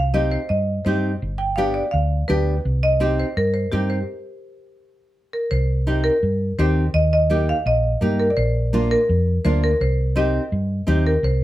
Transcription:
Already playing: C2 F5
0.14 C4 D#4 G4 D#5
0.32 C5
0.49 G2 D#5
0.85 G2 C4 D#4 G4 C5
1.22 G1
1.38 G5
1.56 B3 D4 G4 F5
1.74 D5
1.91 D2 F5
2.28 D2 B3 D4 G4 B4
2.65 C2
2.83 D#5
3.00 C4 D#4 G4
3.20 C5
3.37 G2 A#4
3.54 C5
3.72 G2 C4 D#4 G4
3.90 C5
5.33 A#4
5.51 C2 C5
5.87 C4 D#4 G4
6.04 A#4
6.23 G2
6.58 D#2 C4 D#4 G4 C5
6.94 D#2 D#5
7.13 D#5
7.30 A#3 D#4 G4
7.49 F5
7.66 A#1 D#5
8.01 G2 A#3 D#4 G4
8.20 A#4
8.30 D5
8.37 A#1 C5
8.73 A#3 D4 F4
8.91 A#4
9.09 F2
9.44 D2 A#3 D4 F4 C5
9.64 A#4
9.81 C2 C5
10.16 C4 D#4 G4 D#5
10.52 G2
10.87 D#2 C4 D#4 G4
11.07 A#4
11.23 C2 C5

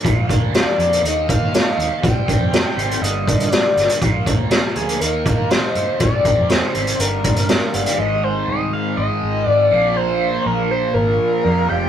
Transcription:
0.03 A#1 A#2 F3 A#3 D4 F4 A#4, kick, closed hi-hat
0.28 F3 A#3, kick, closed hi-hat
0.41 D2
0.53 A#2 F3 A#3 D5, snare, closed hi-hat
0.77 F2 F3 A#3, closed hi-hat
0.93 closed hi-hat
1.02 D#2 D#3 A#3 D#4 G4 D#5, closed hi-hat
1.28 A#3 D#4 F5, kick, closed hi-hat
1.40 D#3
1.52 D#3 A#3 D#4, snare, closed hi-hat
1.77 D#2, closed hi-hat
2.01 C2 C3 G3 C4 G4 C5 G5, kick, closed hi-hat
2.27 G3 C4, kick, closed hi-hat
2.39 F2
2.51 C3 G3 C4, snare, closed hi-hat
2.76 G#1 G3 C4, closed hi-hat
2.91 closed hi-hat
3.01 G1 G2 D3 G3 A#3 A#4 D#5, closed hi-hat
3.26 D3 G3, kick, closed hi-hat
3.39 G2, closed hi-hat
3.50 G2 D3 G3 D5, snare, closed hi-hat
3.77 G1, snare, closed hi-hat
3.89 closed hi-hat
4.00 A#1 A#2 F3 A#3 F4, kick, closed hi-hat
4.25 F3 A#3, kick, closed hi-hat
4.38 D2
4.50 A#2 F3 A#3, snare, closed hi-hat
4.75 D2 F3 A#3 G#4, closed hi-hat
4.89 closed hi-hat
5.00 D#2 D#3 A#3 D#4 G4 A#4, closed hi-hat
5.25 A#3 D#4, kick, closed hi-hat
5.38 D#3
5.50 D#3 A#3 D#4 C5, snare, closed hi-hat
5.75 G2, closed hi-hat
5.99 C2 C3 G3 C4 C5 D5, kick, closed hi-hat
6.24 G3 C4, kick, closed hi-hat
6.37 F2
6.48 C3 G3 C4 C5, snare, closed hi-hat
6.74 G#1 G3 C4, closed hi-hat
6.87 closed hi-hat
6.98 G1 G2 D3 G3 A#3 D4 G4 A#4, closed hi-hat
7.23 D3 G3, kick, closed hi-hat
7.36 G2, closed hi-hat
7.48 G2 D3 G3, snare, closed hi-hat
7.74 G1 F5, closed hi-hat
7.86 closed hi-hat
7.98 G#1 G#2 D#3 G#3 C4 D#4 F4 G#4 D#5
8.24 C5
8.48 C2 D#5
8.73 F5
8.97 G#1 D#5
9.22 G#1
9.46 G#2 D5
9.71 A#1 A#2 F3 A#3 D4 G#4 D5
9.97 C5
10.46 A#1 A#4
10.71 C5
10.94 G#1 A#4
11.44 F2 A#2 F3 A#3
11.68 F1 F2 C3 F3 G#3 C4 G5

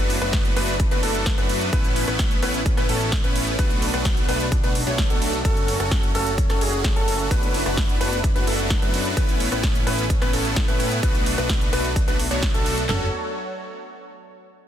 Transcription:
Already playing: F#1 F#3 A3 B3 D4 E4 F#4 B4
0.10 open hi-hat, ride
0.21 F#1 A3 B3 D4 F#4 B4, cross-stick, closed hi-hat
0.33 kick, snare, closed hi-hat, ride
0.45 closed hi-hat
0.56 F#1 A3 B3 D4 F#4 B4, open hi-hat, ride
0.68 closed hi-hat
0.80 kick, closed hi-hat, ride
0.91 F#1 A3 B3 D4 F#4 B4, closed hi-hat
1.03 F#1 A3 B3 D4 F#4 A4, open hi-hat, ride
1.15 closed hi-hat
1.26 kick, snare, closed hi-hat, ride
1.38 F#2 A3 B3 D4 F#4 B4, closed hi-hat
1.49 open hi-hat, ride
1.61 closed hi-hat
1.73 A1 A3 B3 C#4 E4 B4, kick, closed hi-hat, ride
1.84 closed hi-hat
1.96 open hi-hat, ride
2.08 A1 A3 B3 C#4 E4 B4, cross-stick, closed hi-hat
2.19 kick, snare, closed hi-hat, ride
2.31 closed hi-hat
2.42 A1 A3 B3 C#4 E4 B4, cross-stick, open hi-hat, ride
2.54 closed hi-hat
2.66 kick, closed hi-hat, ride
2.77 A1 A3 B3 C#4 E4 B4, cross-stick, snare, closed hi-hat
2.89 A1 A3 B3 C#4 E4 A4, open hi-hat, ride
3.01 closed hi-hat
3.12 kick, snare, closed hi-hat, ride
3.24 A1 A3 B3 C#4 E4 B4, closed hi-hat
3.36 open hi-hat, ride
3.47 closed hi-hat
3.59 B1 A3 B3 D4 F#4 B4, kick, closed hi-hat, ride
3.70 closed hi-hat
3.82 open hi-hat, ride
3.94 B1 A3 B3 D4 F#4 B4, cross-stick, closed hi-hat
4.05 kick, snare, closed hi-hat, ride
4.17 closed hi-hat
4.29 B1 A3 B3 D4 F#4 B4, open hi-hat, ride
4.40 closed hi-hat
4.52 kick, closed hi-hat, ride
4.63 B1 A3 B3 D4 F#4 B4, closed hi-hat
4.75 open hi-hat, ride
4.87 B1 A3 B3 D4 F#4 C#5, closed hi-hat
4.98 kick, snare, closed hi-hat, ride
5.10 B1 A3 B3 D4 F#4 A4, closed hi-hat
5.22 open hi-hat, ride
5.33 closed hi-hat
5.45 F#1 F#3 C#4 F#4 A4, kick, closed hi-hat, ride
5.57 closed hi-hat
5.68 open hi-hat, ride
5.80 F#1 C#4 F#4 A4, cross-stick, closed hi-hat
5.91 kick, snare, closed hi-hat, ride
6.03 closed hi-hat
6.15 F#1 C#4 F#4 A4, cross-stick, open hi-hat, ride
6.27 closed hi-hat
6.38 kick, closed hi-hat, ride
6.50 F#1 C#4 F#4 A4, cross-stick, snare, closed hi-hat
6.61 F#1 C#4 F#4 G#4, open hi-hat, ride
6.73 closed hi-hat
6.84 kick, snare, closed hi-hat, ride
6.96 F#1 C#4 F#4 A4, closed hi-hat
7.08 open hi-hat, ride
7.20 closed hi-hat
7.31 F#1 A3 B3 D4 E4 F#4 B4, kick, closed hi-hat, ride
7.43 closed hi-hat
7.54 open hi-hat, ride
7.66 F#1 A3 B3 D4 F#4 B4, cross-stick, closed hi-hat
7.77 kick, snare, closed hi-hat, ride
7.89 closed hi-hat
8.01 F#1 A3 B3 D4 F#4 B4, open hi-hat, ride
8.13 closed hi-hat
8.24 kick, closed hi-hat, ride
8.35 F#1 A3 B3 D4 F#4 B4, closed hi-hat
8.47 F#1 A3 B3 D4 F#4 A4, open hi-hat, ride
8.59 closed hi-hat
8.70 kick, snare, closed hi-hat, ride
8.82 F#2 A3 B3 D4 F#4 B4, closed hi-hat
8.94 open hi-hat, ride
9.05 closed hi-hat
9.17 A1 A3 B3 C#4 E4 B4, kick, closed hi-hat, ride
9.29 closed hi-hat
9.40 open hi-hat, ride
9.52 A1 A3 B3 C#4 E4 B4, cross-stick, closed hi-hat
9.63 kick, snare, closed hi-hat, ride
9.75 closed hi-hat
9.87 A1 A3 B3 C#4 E4 B4, cross-stick, open hi-hat, ride
9.99 closed hi-hat
10.10 kick, closed hi-hat, ride
10.22 A1 A3 B3 C#4 E4 B4, cross-stick, snare, closed hi-hat
10.33 A1 A3 B3 C#4 E4 A4, open hi-hat, ride
10.45 closed hi-hat
10.56 kick, snare, closed hi-hat, ride
10.68 A2 A3 B3 C#4 E4 B4, closed hi-hat
10.80 open hi-hat, ride
10.92 closed hi-hat
11.03 B1 A3 B3 D4 F#4 B4, kick, closed hi-hat, ride
11.15 closed hi-hat
11.26 open hi-hat, ride
11.38 B1 A3 B3 D4 F#4 B4, cross-stick, closed hi-hat
11.49 kick, snare, closed hi-hat, ride
11.61 closed hi-hat
11.73 B1 A3 B3 D4 F#4 B4, open hi-hat, ride
11.85 closed hi-hat
11.96 kick, closed hi-hat, ride
12.08 B1 A3 B3 D4 F#4 B4, closed hi-hat
12.19 open hi-hat, ride
12.31 B1 A3 B3 D4 F#4 C#5, closed hi-hat
12.43 kick, snare, closed hi-hat, ride
12.54 B1 A3 B3 D4 F#4 A4, closed hi-hat
12.66 open hi-hat, ride
12.78 closed hi-hat
12.89 F#1 F#3 C#4 F#4 A4 C#5, snare, clap, floor tom

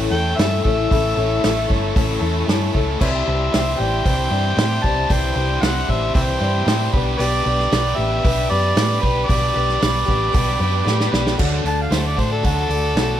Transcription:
Already playing: A2 E3 A3 C#4 E4 A4 C#5
0.11 E2 E4 A4 G5
0.15 A3 C#4
0.37 G2 A3 C#4 E4 E5, snare, open hi-hat
0.42 A4
0.64 A1 A3 C#4 E4 A4 E5, kick
0.91 A1 A2 E3 A3 C#4 E4 A4, kick, open hi-hat
1.17 A1 A3 C#4 E4 A4
1.43 A1 A3 C#4 E4 A4, snare, open hi-hat
1.68 G1 A3 C#4 E4 A4, kick
1.95 A1 A2 E3 A3 C#4 E4 A4, kick, open hi-hat
2.21 E2 A3 C#4 E4 A4
2.47 G2 A3 C#4 E4 A4, snare, open hi-hat
2.73 C#2 A3 C#4 E4 A4, kick
2.99 C2 C3 E3 G3 C4 D4 E4 G4 B4 C5 C#5 D5 E5, kick, crash
3.25 C2 G3 C4 D4 E4 G4 C5
3.52 C2 E3 G3 C4 D4 E4 G4 C5, snare, open hi-hat
3.78 A1 C4 D4 G4 G5
4.05 C2 C3 E3 G3 C4 D4 E4 G4 C5, kick, open hi-hat
4.30 G2 G3 D4 E4 G4 C5
4.34 C4
4.56 A2 E3 G3 C4 D4 E4 C5, snare, open hi-hat
4.60 G4
4.83 C2 G3 D4 E4 G4 C5 A5, kick
4.87 C4
5.09 C2 C3 E3 G3 C4 D4 E4 G4 C5 G5, kick, open hi-hat
5.35 C2 G3 C4 D4 E4 G4 C5
5.61 C2 E3 G3 C4 D4 E4 G4 C5 F#5, snare, open hi-hat
5.88 A1 C4 D4 G4 E5, kick
6.14 C2 C3 E3 G3 C4 D4 E4 G4 C5 E5 G5, kick, open hi-hat
6.39 G2 G3 D4 E4 G4 C5
6.43 C4
6.66 A2 E3 G3 C4 D4 E4 G4 C5, snare, open hi-hat
6.92 B1 B3 D4 G4 B4 D5, kick
7.18 B1 B2 G3 B3 D4 G4 B4 D5, open hi-hat
7.44 B1 B3 D4 G4 B4
7.60 snare
7.71 B1 G3 B3 D4 G4 B4, snare, open hi-hat
7.96 A1 B3 D4 G4 E5
8.23 B1 B2 G3 B3 D4 G4 B4, kick, open hi-hat
8.49 F#2 B3 D4 G4 B4 D5
8.76 A2 G3 B3 D4 G4 B4, snare, open hi-hat
9.01 B1 G4 B4, kick
9.05 B3 D4
9.26 B1 B2 G3 B3 D5, kick, open hi-hat
9.30 D4 G4 B4
9.54 B1 B3 D4 G4 B4
9.69 snare
9.80 B1 G3 B3 D4 G4 B4, snare, open hi-hat
10.06 A1 B3 D4 G4, kick
10.33 B1 B2 G3 B3 D4 G4 B4, kick, open hi-hat
10.59 F#2 B3 D4 G4 B4
10.85 A2 G3 B3 D4 G4 B4, snare
11.01 snare
11.11 B1 B3 D4 G4 B4, snare
11.27 snare
11.36 D2 D3 F#3 A3 D4 F#4 A4 D5, kick, crash
11.63 D2 A3 D4 F#4, snare, open hi-hat
11.67 A5
11.82 F5
11.90 D2 F#3 A3 D4 F#4 C5, snare, open hi-hat
12.07 D5
12.16 A2 A3 D4 F#4 C5, kick, open hi-hat
12.32 A4
12.43 D2 D3 F#3 A3 D4 F#4 A4, kick, open hi-hat
12.69 D2 A3 D4 F#4 D5, open hi-hat
12.94 B1 F#3 A3 D4 F#4, snare, open hi-hat

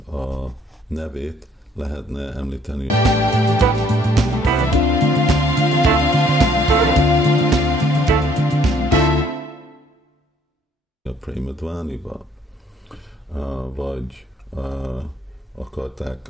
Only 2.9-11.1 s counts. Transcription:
Already playing: G3 A3 D4 G4 B4 D5 G5
2.91 A2, closed hi-hat, high conga
3.05 A1, kick, snare, clap, muted conga
3.33 A2, closed hi-hat, high conga
3.47 closed hi-hat, low conga
3.59 A1 G3 B3 E4 B4, kick, closed hi-hat
3.75 snare, closed hi-hat
3.89 A2, closed hi-hat, muted conga, high conga
4.04 A2, closed hi-hat
4.17 B1, kick, snare, clap, muted conga, high conga
4.31 G3 G4, closed hi-hat, high conga
4.38 A3 A4
4.44 C2 G3 B3 E4 B4, kick, open hi-hat, muted conga
4.52 C4 C5
4.59 D4 D5, closed hi-hat, low conga
4.66 E4 E5
4.72 D2 D3 C4 D4 F4 F5, kick, closed hi-hat, muted conga
5.01 D3, closed hi-hat, muted conga, high conga
5.15 D3, closed hi-hat, high conga
5.29 D2, kick, snare, clap, muted conga
5.57 D3, closed hi-hat, high conga
5.71 closed hi-hat, low conga
5.84 D2 F3 A3 E4 A4, kick, closed hi-hat, muted conga
5.99 closed hi-hat
6.12 D3, closed hi-hat, muted conga, high conga
6.28 D3, closed hi-hat
6.40 B1, kick, snare, clap, muted conga, high conga
6.56 high conga
6.68 C2 F3 A3 E4 A4, kick, open hi-hat
6.83 closed hi-hat, low conga
6.96 D2 D3 C4 D4 F4, kick, closed hi-hat, muted conga
7.24 D3, closed hi-hat, muted conga, high conga
7.38 D3, closed hi-hat, high conga
7.52 D2, kick, snare, clap
7.80 D3, closed hi-hat, muted conga, high conga
7.95 closed hi-hat, low conga
8.07 D2 F3 A3 E4 A4, kick, closed hi-hat, muted conga
8.22 closed hi-hat
8.36 D3, closed hi-hat, muted conga, high conga
8.50 D3, closed hi-hat
8.64 B1, kick, snare, muted conga, high conga
8.80 high conga
8.92 D2 D3 F3 A3 C4 E4 F4 A4 E5, kick, crash, high conga

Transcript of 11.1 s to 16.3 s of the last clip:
a Premadvani-ba, vagy akarták